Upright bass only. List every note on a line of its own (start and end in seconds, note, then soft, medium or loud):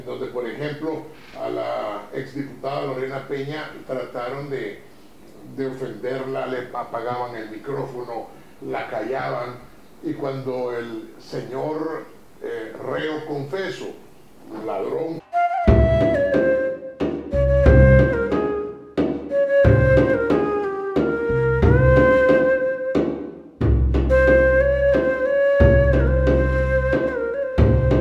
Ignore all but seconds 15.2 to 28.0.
15.67 15.97 C2 medium
17.33 17.63 C2 medium
17.65 17.96 C2 loud
19.64 19.94 C2 medium
21.29 21.60 C2 medium
21.63 21.93 C2 loud
23.61 24.89 C2 medium
25.60 26.88 C2 medium
27.58 28.01 C2 medium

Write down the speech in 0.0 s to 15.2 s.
donde, por ejemplo, a la exdiputada Lorena Peña trataron de, de ofenderla, le apagaban el micrófono, la callaban, y cuando el señor eh, reo confeso, ladrón